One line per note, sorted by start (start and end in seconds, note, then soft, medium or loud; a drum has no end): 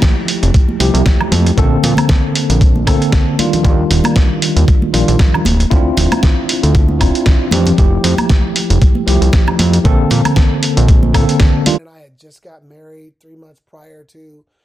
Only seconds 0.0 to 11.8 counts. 0.00 0.77 F3 medium
0.00 0.77 A3 medium
0.00 0.78 E4 medium
0.00 0.78 G4 medium
0.00 kick loud
0.00 snare loud
0.00 closed hi-hat medium
0.28 open hi-hat loud
0.43 0.51 F1 medium
0.43 closed hi-hat medium
0.54 kick loud
0.54 closed hi-hat medium
0.68 high conga medium
0.80 0.91 C2 medium
0.80 1.55 F3 medium
0.80 1.55 A3 medium
0.80 1.55 E4 medium
0.80 1.56 G4 medium
0.80 open hi-hat loud
0.94 1.03 C2 medium
0.94 closed hi-hat medium
1.06 kick loud
1.06 snare loud
1.06 closed hi-hat medium
1.06 low conga medium
1.21 low conga medium
1.21 high woodblock medium
1.31 1.51 F2 medium
1.31 open hi-hat loud
1.31 high conga medium
1.46 closed hi-hat medium
1.57 1.77 A#1 loud
1.57 2.84 D3 medium
1.57 2.84 A#3 medium
1.57 2.84 C4 medium
1.57 2.85 A4 loud
1.57 kick loud
1.57 closed hi-hat soft
1.83 1.94 A#2 loud
1.83 open hi-hat loud
1.83 low conga medium
1.97 closed hi-hat medium
1.97 high conga medium
1.97 high woodblock medium
2.09 kick loud
2.09 snare loud
2.09 closed hi-hat soft
2.35 open hi-hat loud
2.49 2.88 A#1 medium
2.49 closed hi-hat medium
2.61 kick loud
2.61 closed hi-hat medium
2.75 high conga medium
2.87 2.97 A#2 medium
2.87 3.36 D3 medium
2.87 3.36 A#3 medium
2.87 3.36 C4 medium
2.87 3.36 A4 medium
2.87 kick medium
2.87 open hi-hat loud
2.87 high woodblock medium
3.02 closed hi-hat medium
3.12 kick loud
3.12 snare loud
3.12 closed hi-hat medium
3.39 3.62 D#3 medium
3.39 3.62 G3 medium
3.39 3.62 D4 medium
3.39 3.62 F4 medium
3.39 open hi-hat loud
3.39 high conga medium
3.53 closed hi-hat medium
3.53 low conga medium
3.63 3.84 D#2 loud
3.63 4.91 D#3 medium
3.63 4.91 G3 medium
3.63 4.91 D4 medium
3.63 4.92 F4 medium
3.63 kick loud
3.63 closed hi-hat soft
3.90 4.01 D#1 medium
3.90 open hi-hat loud
4.04 closed hi-hat medium
4.04 high conga medium
4.04 high woodblock medium
4.16 kick loud
4.16 snare loud
4.16 closed hi-hat soft
4.42 open hi-hat loud
4.56 4.65 D#2 medium
4.56 closed hi-hat medium
4.68 kick loud
4.68 closed hi-hat medium
4.82 high conga medium
4.93 5.04 A#1 medium
4.93 5.44 D#3 medium
4.93 5.44 G3 medium
4.93 5.44 D4 medium
4.93 5.44 F4 medium
4.93 open hi-hat loud
5.08 5.17 A#1 medium
5.08 closed hi-hat medium
5.19 kick loud
5.19 snare loud
5.19 closed hi-hat soft
5.19 low conga medium
5.34 low conga medium
5.34 high woodblock medium
5.45 5.65 D1 loud
5.45 open hi-hat loud
5.45 high conga loud
5.60 closed hi-hat medium
5.70 5.91 D2 medium
5.70 6.98 C4 medium
5.70 6.98 D4 medium
5.70 6.98 E4 medium
5.70 6.99 F4 loud
5.70 kick loud
5.70 closed hi-hat soft
5.97 6.08 D1 medium
5.97 open hi-hat loud
5.97 low conga medium
6.12 closed hi-hat medium
6.12 high conga loud
6.12 high woodblock medium
6.23 kick loud
6.23 snare loud
6.23 closed hi-hat soft
6.49 open hi-hat loud
6.63 7.02 D2 medium
6.63 closed hi-hat medium
6.75 kick loud
6.75 closed hi-hat soft
6.88 high conga medium
7.00 7.11 D1 medium
7.00 7.50 C4 medium
7.00 7.50 D4 medium
7.00 7.49 E4 medium
7.00 7.50 F4 medium
7.00 kick medium
7.00 open hi-hat loud
7.00 high woodblock medium
7.15 closed hi-hat medium
7.26 kick loud
7.26 snare loud
7.26 closed hi-hat soft
7.51 7.72 F2 medium
7.51 7.75 E3 medium
7.51 7.75 C4 medium
7.51 7.75 D4 medium
7.51 7.76 G4 medium
7.51 open hi-hat loud
7.51 high conga medium
7.65 closed hi-hat medium
7.65 low conga medium
7.77 7.98 F1 medium
7.77 9.04 F3 medium
7.77 9.05 A3 medium
7.77 9.05 E4 medium
7.77 9.05 G4 medium
7.77 kick loud
7.77 closed hi-hat soft
8.04 8.15 F2 medium
8.04 open hi-hat loud
8.18 closed hi-hat medium
8.18 high conga medium
8.18 high woodblock medium
8.29 kick loud
8.29 snare loud
8.29 closed hi-hat soft
8.56 open hi-hat loud
8.70 8.79 F1 medium
8.70 closed hi-hat medium
8.82 kick loud
8.82 closed hi-hat medium
8.95 high conga medium
9.06 9.18 C2 medium
9.06 9.82 F3 medium
9.06 9.82 A3 medium
9.06 9.83 E4 medium
9.06 9.83 G4 medium
9.06 open hi-hat loud
9.21 9.30 C2 medium
9.21 closed hi-hat medium
9.33 kick loud
9.33 snare loud
9.33 closed hi-hat soft
9.33 low conga medium
9.47 low conga medium
9.47 high woodblock medium
9.59 9.79 F2 medium
9.59 open hi-hat loud
9.59 high conga medium
9.73 closed hi-hat medium
9.84 10.05 A#1 loud
9.84 11.11 D3 medium
9.84 11.12 A#3 medium
9.84 11.12 C4 medium
9.84 11.12 A4 loud
9.84 kick loud
9.84 closed hi-hat soft
10.10 10.21 A#2 medium
10.10 open hi-hat loud
10.10 low conga medium
10.25 closed hi-hat medium
10.25 high conga medium
10.25 high woodblock medium
10.36 kick loud
10.36 snare loud
10.36 closed hi-hat medium
10.63 open hi-hat medium
10.77 11.16 A#1 medium
10.77 closed hi-hat medium
10.88 kick loud
10.88 closed hi-hat medium
11.03 high conga medium
11.14 11.25 A#2 medium
11.14 11.63 D3 medium
11.14 11.63 A#3 medium
11.14 11.64 C4 medium
11.14 11.64 A4 medium
11.14 kick medium
11.14 open hi-hat loud
11.14 high woodblock medium
11.29 closed hi-hat medium
11.40 kick loud
11.40 snare loud
11.40 closed hi-hat soft
11.66 11.79 D#3 medium
11.66 11.79 G3 medium
11.66 11.79 D4 medium
11.66 11.79 F4 medium
11.66 open hi-hat loud
11.66 high conga medium